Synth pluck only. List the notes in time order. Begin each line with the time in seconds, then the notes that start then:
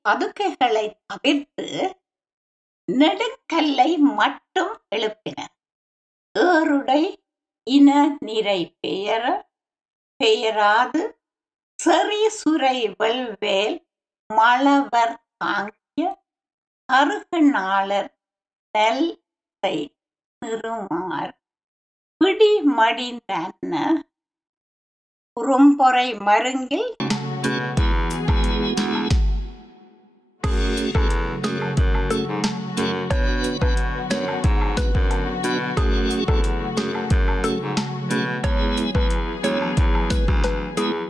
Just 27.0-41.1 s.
30.44 G#4
30.95 A4
31.44 G#4
32.11 A4
33.11 C#5
33.62 B4
34.11 C#5
34.77 B4
35.77 G#4
36.28 A4
36.77 G#4
37.44 A4
38.44 C#5
38.95 B4
39.44 C#5
40.11 B4
40.44 B4
40.77 G#4